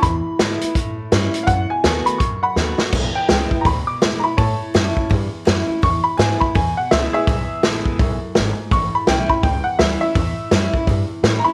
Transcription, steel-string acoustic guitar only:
0.03 E2
0.40 D3 G#3 B3 E4
0.63 B3 E4
0.77 A2
1.12 E3 G3 C#4 E4
1.35 C#4 E4
1.50 B2
1.85 D#3 A3 B3 F#4
2.21 F#2
2.57 D#3 A3 B3 F#4
2.79 B3 F#4
2.95 E2
3.30 D3 G#3 B3 E4
3.52 B3 E4
3.66 B2
4.02 D3 G#3 B3 E4
4.23 B3 E4
4.74 E3 G3 C#4 E4
4.95 C#4 E4
5.10 E2
5.45 E3 G3 C#4 E4
5.67 C#4 E4
5.82 E2
6.18 D3 G#3 B3 E4
6.41 B3 E4
6.55 B2
6.91 D3 G#3 B3 E4
7.14 B3 E4
7.29 E2
7.63 D3 G#3 B3 E4
8.00 F#2
8.37 G#2
8.73 A2
9.10 E3 G3 C#4 E4
9.29 C#4 E4
9.44 E2
9.80 E3 G3 C#4 E4
10.02 C#4 E4
10.16 A2
10.51 E3 G3 C#4 E4
10.75 C#4 E4
10.89 E2
11.24 E3 G3 C#4 E4
11.46 C#4 E4

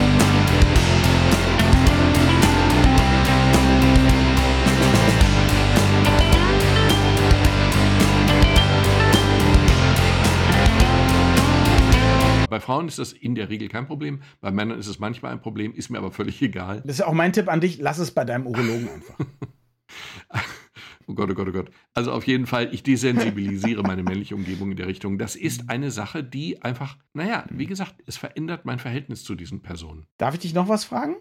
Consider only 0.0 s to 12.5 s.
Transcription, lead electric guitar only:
Already playing: B3
1.59 A3
1.74 C4
1.87 D4
2.29 E4
2.43 D4
2.86 C4
3.28 C4
6.07 D4
6.21 E4
6.34 G4
6.76 A4
6.90 G4
8.30 D4
8.44 E4
8.57 G4
9.00 A4
9.14 G4
10.49 F3
10.54 G3
10.67 A3
10.81 C4
11.37 D4
11.82 C4
11.94 C4

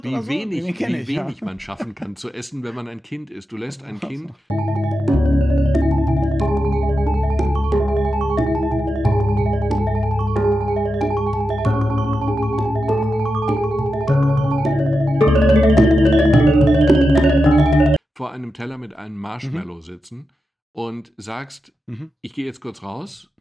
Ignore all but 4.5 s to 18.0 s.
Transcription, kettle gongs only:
Already playing: G#2
5.08 C#4
5.13 C#2
5.75 D4
7.06 D4
7.73 G#4
8.38 D4
9.04 G#2
9.70 D4
10.36 G#4
11.02 D4
11.66 A2
12.28 D4
12.89 A4
13.49 D4
14.08 C#3
14.65 D4
15.21 A4
15.27 C#2
15.77 D4
16.89 D4
17.44 D4

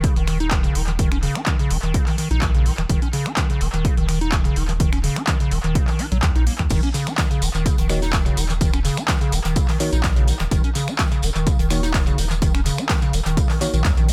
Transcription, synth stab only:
7.90 A#3 D#4 F#4 C#5
9.80 A#3 D#4 F#4 C#5
11.71 A#3 D#4 F#4 C#5
13.61 A#3 D#4 F#4 C#5

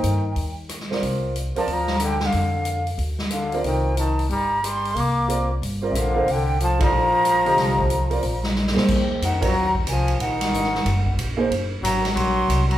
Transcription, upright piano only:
0.90 C4 F4 A#4 D5
1.56 C4 F4 A#4 D5
3.53 C4 F4 A#4 D5
5.28 C4 F4 A#4 D5
5.82 C4 F4 A#4 D5
6.14 C4 F4 A#4 C5
6.79 D#4 A4 D5 F5
7.45 D3 G4 C5 D#5
8.10 C4 F4 A#4 D5
8.74 A#3 D#4 G#4 C5
9.40 C4 F4 A#4 C#5
11.37 A#3 D#4 G#4 C5

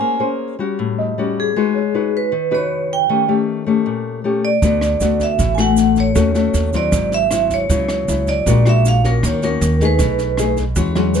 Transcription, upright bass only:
4.62 D2
5.00 D2
5.39 A1
6.16 D#2
6.54 D#2
6.92 G#1
7.70 C#2
8.08 C#2
8.46 A#1
9.23 D#2
9.61 D#2
10.00 B1
10.76 E2

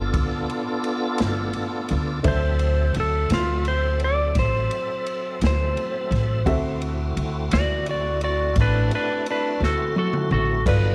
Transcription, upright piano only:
Already playing: B4
2.23 D4 A4 C5 E5
6.46 C4 F#4 A4 E5
10.66 F4 A4 B4 D5

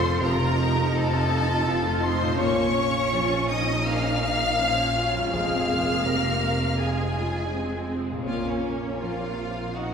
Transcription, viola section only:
0.03 A3 F4
0.21 F3 C4
0.41 A3 F4
0.58 F3 C4
0.76 A3 F4
0.95 F3 C4
1.12 A3 F4
1.31 F3 C4
1.50 A3 F4
1.68 F3 C4
1.85 A3 F4
2.04 F3 C4
2.22 A3 F4
2.40 A#3 C#4
2.77 C#4
3.87 A#3 C#4
4.23 A#3
4.60 F3 C#4
4.97 F#3
5.34 G#3 C4
5.70 A#3
6.06 C4
6.80 G#3 C4
7.17 C#3
7.54 G#3 C4
8.28 A#3 C#4
9.02 C3
9.75 A#3 D#4

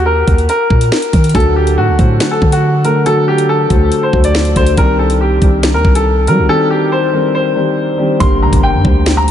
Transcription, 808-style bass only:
Already playing: D#2
0.28 D#2
0.70 A#2
1.13 D#3
1.35 D2
1.77 A2
1.88 D2
1.99 A2
2.42 D3
3.70 D2
4.13 D2
4.56 D2
4.78 C2
5.42 C2
5.74 D#2
5.85 C2
6.28 G3
6.38 C2
8.21 G1
8.42 D2
8.53 G1
8.74 G2
8.85 D2

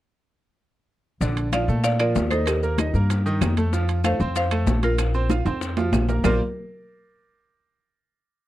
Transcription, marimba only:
1.53 D5 F5
1.84 D5 F5
2.00 A#4 D5
2.31 A4 C5
2.46 G4 A#4
4.05 C5 F5
4.37 C5 F5
4.84 F4 A#4
6.24 A#4

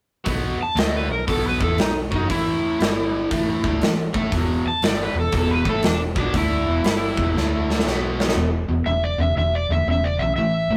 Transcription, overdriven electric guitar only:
0.24 B2 F#3 B3
0.59 muted overdriven electric guitar stroke
0.76 D3 A3 D4
1.09 B2 F#3
1.27 B2 F#3 B3
1.59 E3 B3 E4
1.78 B2 F#3
2.11 F#3 C#4 F#4
2.29 A2 E3 A3
2.80 G2 D3 G3
3.31 A2 E3 A3
3.63 D3 A3 D4
3.81 A2 E3
4.13 A3 E4 A4
4.33 E2 B2 E3
4.66 muted overdriven electric guitar stroke
4.83 G2 D3 G3
5.15 E2 B2
5.32 E2 B2 E3
5.65 A2 E3 A3
5.83 E2 B2
6.15 B2 F#3 B3
6.34 D3 A3 D4
6.67 E2 B2 E3
6.84 G2 D3 G3
7.17 E2 B2 E3
7.34 D3 A3 D4
7.84 B2 F#3 B3
8.35 E2 B2
8.69 E2 B2
8.86 E2 C#3
9.19 E2 C#3
9.37 E2 D3
9.71 E2 D3
9.88 E2 C#3
10.20 E2 C#3
10.38 A2 E3
10.71 A2 E3

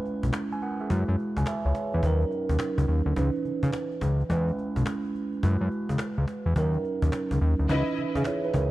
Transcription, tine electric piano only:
Already playing: G#3 C#4 E4 B4
0.53 B4 G#5
0.62 A#4 F#5
0.80 G#4 E5
0.90 G#3 E4 F#4 B4
1.38 B4 G#5
1.48 G#4 E5
1.66 E4 C#5
1.94 D#4 B4
2.03 E3 C#4 D#4 A#4
2.10 F#3
3.16 E3 C#4 D#4 B4
4.29 G#3 C#4 E4 B4
5.43 G#3 E4 F#4 B4
6.56 F#3 C#4 D#4 A#4
7.70 D#3 C#4 D#4 B4
7.76 E3
8.17 G#4 E5
8.27 E4 C#5
8.45 D#4 B4
8.55 C#4 A#4

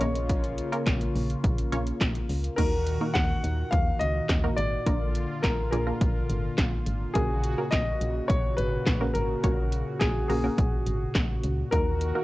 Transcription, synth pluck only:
0.01 A#3 C#4 F4 A#4
0.72 A#3 C#4 F4 A#4
1.72 A#3 C#4 F4 C#5
2.58 A#3 D#4 F#4 A#4
3.01 A#3 D#4 F#4 A#4
4.44 A#3 D#4 F#4 A#4
4.87 A#3 D4 F4 A#4
5.72 A#3 D4 F4 G#4
5.87 A#3 D4 F4 A#4
7.15 A#3 C#4 F#4 A#4
7.58 A#3 C#4 F#4 A#4
9.01 A#3 C#4 F#4 A#4
9.44 A#3 C#4 F#4 C#5
10.29 A#3 C#4 F#4 A#4
10.44 A#3 C#4 F#4 A#4
11.72 A#3 D#4 F#4 A#4
12.15 A#3 D#4 F#4 A#4

